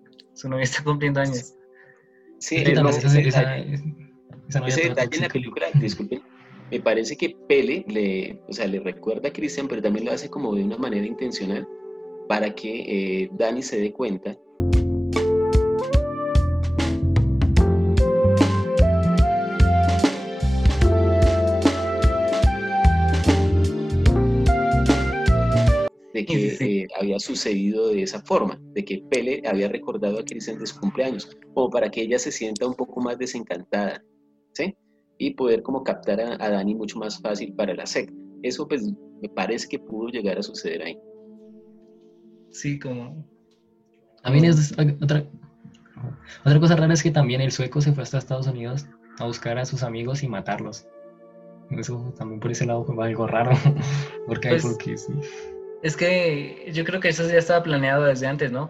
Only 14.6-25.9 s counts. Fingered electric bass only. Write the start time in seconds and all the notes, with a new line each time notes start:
Already playing: F1
16.36 E1
17.02 F1
17.18 C2
17.58 F2
18.24 G2
18.80 F2
19.05 F3
19.61 F2
20.42 C2
20.82 F2
22.85 E2
23.26 F2
23.51 F2
23.92 F1
24.07 A#1
24.73 C2
25.28 A#1
25.54 A#2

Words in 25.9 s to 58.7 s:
de que eh, había sucedido de esa forma, de que Pele había recordado a Cristian de su cumpleaños, o para que ella se sienta un poco más desencantada, ¿sí? Y poder como captar a, Dani mucho más fácil para la secta. Eso pues me parece que pudo llegar a suceder ahí. Sí, como... También es otra, otra cosa rara es que también el sueco se fue hasta Estados Unidos a buscar a sus amigos y matarlos. Eso también por ese lado fue algo raro. porque, pues, porque sí. Es que yo creo que eso ya estaba planeado desde antes, ¿no?